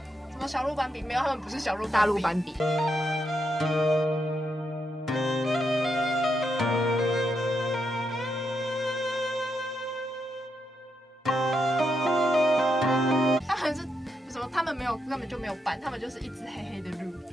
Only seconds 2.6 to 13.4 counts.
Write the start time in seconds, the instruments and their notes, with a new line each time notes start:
Already playing: guzheng D#3, erhu F5
2.78 erhu A#5
2.88 erhu G5
3.27 erhu F5
3.60 guzheng D#3
3.65 erhu D#5
5.08 guzheng C3
5.12 erhu C5
5.46 erhu D#5
5.54 erhu F5
5.61 erhu D#5
5.85 erhu F5
6.23 erhu D#5
6.43 erhu C5
6.59 guzheng A#2, erhu A#4
6.99 erhu C5
7.35 erhu C5
7.74 erhu A#4
8.11 erhu C5
11.25 guzheng C3, hammered dulcimer C4, erhu C5, high woodblock
11.53 erhu F5
11.79 hammered dulcimer D#4, erhu D#5
12.05 hammered dulcimer F4, erhu F5, low woodblock
12.33 erhu D#5
12.57 hammered dulcimer C4, erhu C5
12.81 guzheng C3, hammered dulcimer C4, high woodblock
12.87 erhu C5
13.11 hammered dulcimer D#4, erhu D#5
13.36 hammered dulcimer F4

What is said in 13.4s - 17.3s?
他们是什么？他们没有，根本就没有斑，他们就是一只黑黑的鹿。